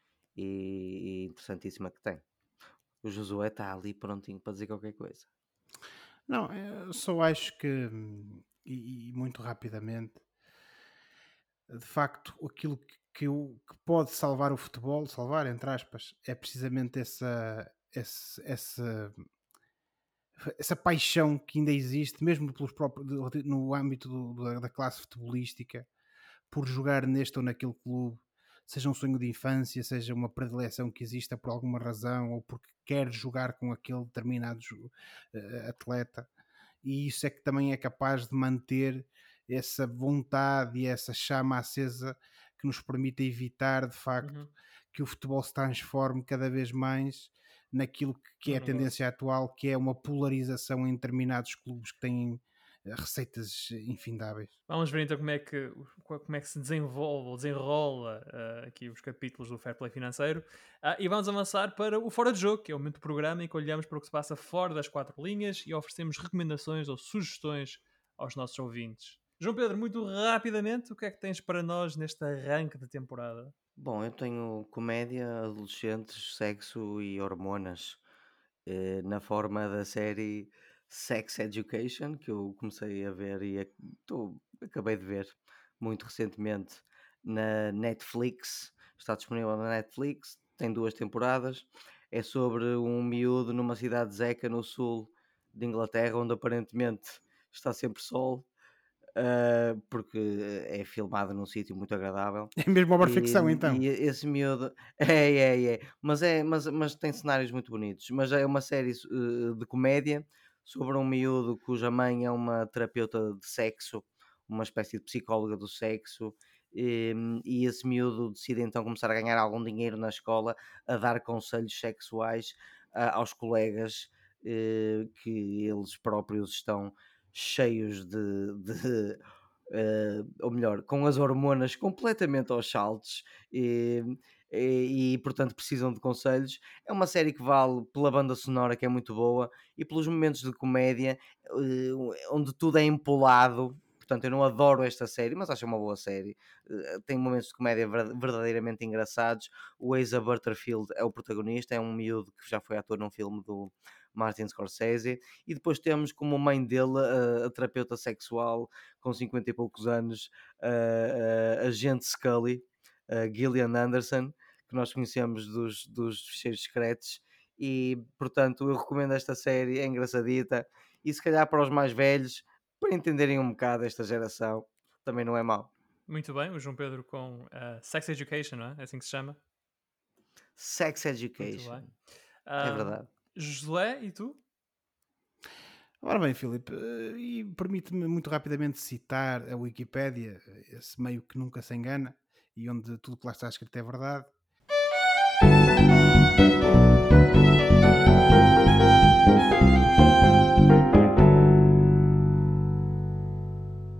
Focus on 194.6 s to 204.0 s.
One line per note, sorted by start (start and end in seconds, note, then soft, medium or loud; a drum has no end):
194.69 194.92 D5 medium
194.94 195.19 F#5 loud
195.17 195.42 G5 medium
195.40 195.62 G1 medium
195.40 195.62 F#3 medium
195.40 195.62 B3 medium
195.40 195.62 E4 medium
195.40 195.62 A4 medium
195.40 195.79 A5 loud
195.67 195.87 F#3 medium
195.67 195.87 B3 medium
195.67 195.87 E4 medium
195.67 195.87 B4 medium
195.77 196.08 G1 medium
195.77 195.88 G5 medium
195.89 196.31 F#3 medium
195.89 196.31 B3 medium
195.89 196.31 E4 medium
195.89 196.31 F#4 medium
195.89 196.39 F#5 loud
196.15 196.24 G1 medium
196.27 muted fretless electric bass stroke soft
196.37 196.48 G2 medium
196.37 196.59 F#3 medium
196.37 196.59 B3 medium
196.37 196.59 E4 medium
196.37 196.59 B4 medium
196.37 196.60 E5 medium
196.61 197.04 F#3 medium
196.61 197.04 B3 medium
196.61 197.04 E4 medium
196.61 197.04 A4 medium
196.61 197.12 D5 medium
196.61 muted fretless electric bass stroke soft
196.74 196.94 B1 medium
197.10 197.20 D2 medium
197.10 197.32 F#3 medium
197.10 197.32 B3 medium
197.10 197.32 E4 medium
197.10 197.35 B4 medium
197.10 197.32 B4 medium
197.34 197.54 G1 medium
197.34 197.76 F#3 medium
197.34 197.76 B3 medium
197.34 197.76 E4 medium
197.34 197.76 A4 medium
197.34 197.60 E5 medium
197.59 197.84 D5 medium
197.70 197.90 F#1 medium
197.82 198.03 F#3 medium
197.82 198.04 B3 medium
197.82 198.03 E4 medium
197.82 198.03 A4 medium
197.82 198.08 F#5 medium
198.06 198.16 F#1 medium
198.06 198.31 F#3 medium
198.06 198.31 B3 medium
198.06 198.31 E4 medium
198.06 198.31 A4 medium
198.06 198.69 G5 medium
198.30 198.50 G#1 medium
198.30 198.51 G3 medium
198.30 198.52 C4 medium
198.30 198.52 F4 medium
198.30 198.52 A#4 medium
198.56 198.75 G3 medium
198.56 198.76 C4 medium
198.56 198.76 F4 medium
198.56 198.76 A#4 medium
198.66 198.96 G#1 medium
198.66 198.78 G#5 medium
198.79 199.19 G3 medium
198.79 199.20 C4 medium
198.79 199.20 F4 medium
198.79 199.20 A#4 medium
198.79 199.35 G5 medium
199.03 199.13 G#1 medium
199.15 muted fretless electric bass stroke soft
199.27 199.37 G#2 medium
199.27 199.48 G3 medium
199.27 199.48 C4 medium
199.27 199.48 F4 medium
199.27 199.48 A#4 medium
199.39 199.53 G#5 medium
199.51 199.91 C4 soft
199.51 199.91 F4 medium
199.51 199.91 G4 medium
199.51 199.91 G#4 medium
199.51 199.77 F5 medium
199.51 muted fretless electric bass stroke soft
199.61 199.81 C2 medium
199.76 200.71 G5 medium
199.86 muted fretless electric bass stroke soft
199.98 200.08 D#2 loud
199.98 200.19 G3 medium
199.98 200.19 C4 medium
199.98 200.19 F4 medium
199.98 200.19 C5 medium
200.22 200.42 G#1 medium
200.22 200.63 G3 medium
200.22 200.63 C4 medium
200.22 200.63 F4 medium
200.22 200.63 C5 medium
200.57 200.78 G1 medium
200.69 200.90 G3 medium
200.69 200.90 C4 medium
200.69 200.90 F4 medium
200.69 200.90 A#4 medium
200.69 200.92 G5 medium
200.93 201.04 G#2 medium
200.93 201.18 G3 medium
200.93 201.18 C4 medium
200.93 201.18 F4 medium
200.93 201.18 G#4 medium
200.93 201.16 D5 medium
201.17 204.00 G1 medium
201.17 204.00 F#3 medium
201.17 204.00 B3 medium
201.17 204.00 E4 medium
201.17 204.00 A4 medium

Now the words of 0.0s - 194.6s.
e, e interessantíssima que tem. O Josué está ali prontinho para dizer qualquer coisa. Não, eu só acho que, e, e muito rapidamente, de facto, aquilo que, que, que, pode salvar o futebol, salvar entre aspas, é precisamente essa, essa, essa, essa paixão que ainda existe, mesmo pelos próprios, no âmbito do, da classe futebolística, por jogar neste ou naquele clube, seja um sonho de infância, seja uma predileção que exista por alguma razão ou porque quer jogar com aquele determinado uh, atleta. E isso é que também é capaz de manter essa vontade e essa chama acesa que nos permite evitar, de facto, uhum. Que o futebol se transforme cada vez mais naquilo que é a tendência atual, que é uma polarização em determinados clubes que têm receitas infindáveis. Vamos ver então como é que, como é que se desenvolve ou desenrola uh, aqui os capítulos do Fair Play Financeiro uh, e vamos avançar para o Fora de Jogo, que é o momento do programa em que olhamos para o que se passa fora das quatro linhas e oferecemos recomendações ou sugestões aos nossos ouvintes. João Pedro, muito rapidamente, o que é que tens para nós neste arranque de temporada? Bom, eu tenho comédia, adolescentes, sexo e hormonas eh, na forma da série Sex Education, que eu comecei a ver e tô, acabei de ver muito recentemente na Netflix. Está disponível na Netflix, tem duas temporadas. É sobre um miúdo numa cidade zeca no sul de Inglaterra, onde aparentemente está sempre sol. Uh, porque é filmado num sítio muito agradável. É mesmo uma ficção, então. E esse miúdo é, é, é, mas é, mas, mas tem cenários muito bonitos. Mas é uma série uh, de comédia sobre um miúdo cuja mãe é uma terapeuta de sexo, uma espécie de psicóloga do sexo, e, ehm, e, esse miúdo decide então começar a ganhar algum dinheiro na escola a dar conselhos sexuais uh, aos colegas uh, que eles próprios estão cheios de, de uh, ou melhor, com as hormonas completamente aos saltos e, e, e, portanto precisam de conselhos. É uma série que vale pela banda sonora, que é muito boa, e pelos momentos de comédia, eh, onde tudo é empolado. Portanto, eu não adoro esta série, mas acho uma boa série. Eh, tem momentos de comédia verdadeiramente engraçados. O Asa Butterfield é o protagonista, é um miúdo que já foi ator num filme do Martin Scorsese. E depois temos como mãe dele a, a terapeuta sexual com 50 e poucos anos, a, a, a Gente Scully uh, Gillian Anderson, que nós conhecemos dos, dos fecheiros secretos, e portanto eu recomendo esta série, é engraçadita, e se calhar para os mais velhos, para entenderem um bocado esta geração, também não é mau. Muito bem, o João Pedro com uh, Sex Education, não é? É assim que se chama? Sex Education. é verdade. Josué, e tu? Ora bem, Filipe, eh, e permite-me muito rapidamente citar a Wikipédia, esse meio que nunca se engana, e onde tudo que lá está escrito é verdade,